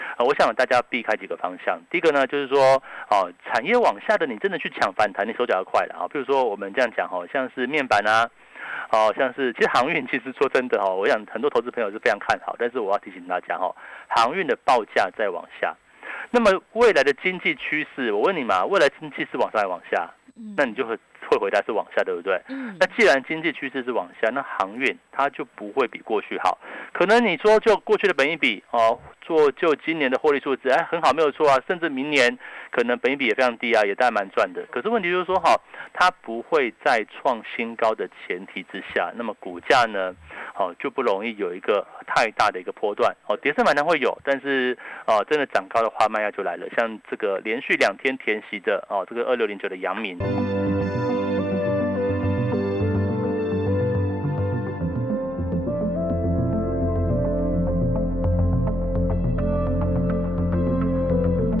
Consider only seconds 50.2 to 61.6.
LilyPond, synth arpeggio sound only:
\new Staff \with { instrumentName = "Synth arpeggio sound" } { \clef bass \time 4/4 \key f \lydian \tempo 4 = 105 b,16 b16 r16 g,16 g,16 b,16 b16 r16 g,16 g,16 b,16 b16 r16 g,16 g,16 b,16 | b16 r16 g,16 g,16 b,16 b16 r16 g,16 g,16 b,16 g,16 r16 d16 g,16 b,16 g16 | f,16 b,16 a16 r16 f,16 f,16 b,16 a16 r16 f,16 f,16 b,16 a16 r16 f,16 f,16 | b,16 a16 r16 f,16 f,16 b,16 a16 r16 f,16 f,16 b,16 a16 r16 f,16 f,16 b,16 |
a16 r16 f,16 f,16 b,16 a16 r16 f,16 f,16 b,16 a16 r16 f,16 f,16 b,16 a16 | }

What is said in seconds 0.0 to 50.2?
我想大家避开几个方向。第一个呢，就是说哦，产业往下的你真的去抢反弹，你手脚要快的啊。比如说我们这样讲哦，像是面板啊。好像是，其实航运其实说真的哦，我想很多投资朋友是非常看好，但是我要提醒大家哦，航运的报价在往下，那么未来的经济趋势，我问你嘛，未来经济是往上还是往下？那你就会会回答是往下，对不对？嗯。那既然经济趋势是往下，那航运它就不会比过去好。可能你说就过去的本一比哦，做就今年的获利数字哎很好没有错啊，甚至明年可能本一比也非常低啊，也大概蛮赚的。可是问题就是说哈，它不会在创新高的前提之下，那么股价呢，哦就不容易有一个太大的一个波段哦，跌升反弹会有，但是哦真的涨高的话，卖压就来了。像这个连续两天填息的哦，这个二六零九的阳明。